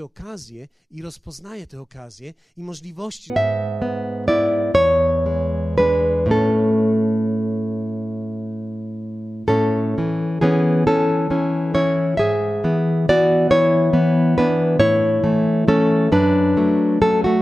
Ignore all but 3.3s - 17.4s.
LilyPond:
\new Staff \with { instrumentName = "Nylon-string guitar" } { \time 6/8 \key a \major \tempo 4. = 44 << { e''4 d''8 cis''4 b'8 | a'4. r4. | <cis' a'>4 <b gis'>8 <cis' a'>4 <e' cis''>8 | <gis' e''>4 <fis' d''>8 <e' cis''>4 <d' b'>8 |
<e' cis''>4 <cis' a'>8 <d' b'>4 <cis' a'>16 <a fis'>16 | } \\ { gis,8 b8 <b e'>8 e,8 gis8 <gis d'>8 | <a, a cis'>2. | a,8 <e cis'>8 <e cis'>8 e8 <e cis'>8 <e cis'>8 | gis,8 <e b>8 <e b>8 <e b>8 <e b>8 <e b>8 |
a,8 <e a>8 <e a>8 fis,8 <fis a>8 <fis a>8 | } >> }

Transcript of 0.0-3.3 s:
okazję i rozpoznaje te okazje i możliwości,